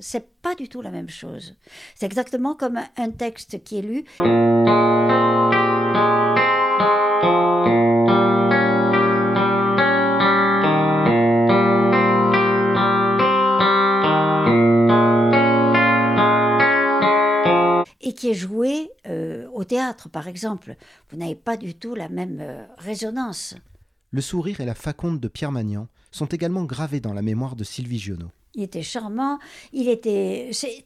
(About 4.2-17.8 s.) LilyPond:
\new Staff \with { instrumentName = "Clean electric guitar" } { \clef bass \time 4/4 \key bes \dorian \tempo 4 = 70 bes,8 aes8 c'8 g'8 aes8 c'8 aes8 f8 | bes,8 g8 des'8 g'8 g8 des'8 g8 ees8 | bes,8 g8 c'8 g'8 g8 c'8 g8 ees8 | bes,8 aes8 des'8 f'8 aes8 des'8 aes8 f8 | }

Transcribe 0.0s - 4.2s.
C'est pas du tout la même chose. C'est exactement comme un texte qui est lu